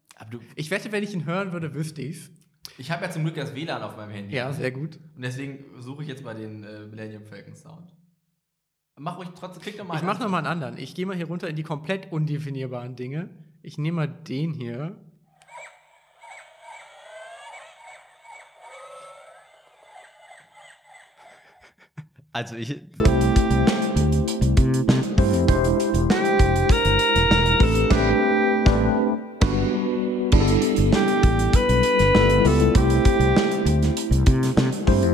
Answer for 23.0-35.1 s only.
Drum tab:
CC |----------------|----------------|x---------x-----|x---------------|
HH |xxxx-xxxxxxx-xox|xxxx-xxxxxxx-xox|----------------|-xxx-xxxxxxx-xox|
SD |----o-------o---|----o------oo---|o----o----o-----|----o------oo---|
BD |o-o-------o---o-|o-----o-o-----o-|o----o----o-----|o-----o-o-------|

CC |----------------|
HH |xxxx-xxxxxxx-xox|
SD |----o--o---oo---|
BD |o-o-------o---o-|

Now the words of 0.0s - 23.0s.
Aber du, Ich wette, wenn ich ihn hören würde, wüsste ich's. ich habe ja zum Glück das WLAN auf meinem Handy. Ja, sehr gut. Und deswegen suche ich jetzt mal den äh, Millennium Falcon Sound. Mach ruhig trotzdem, klick doch mal. Ich einen mache an. noch mal einen anderen. Ich gehe mal hier runter in die komplett undefinierbaren Dinge. Ich nehme mal den hier. Also ich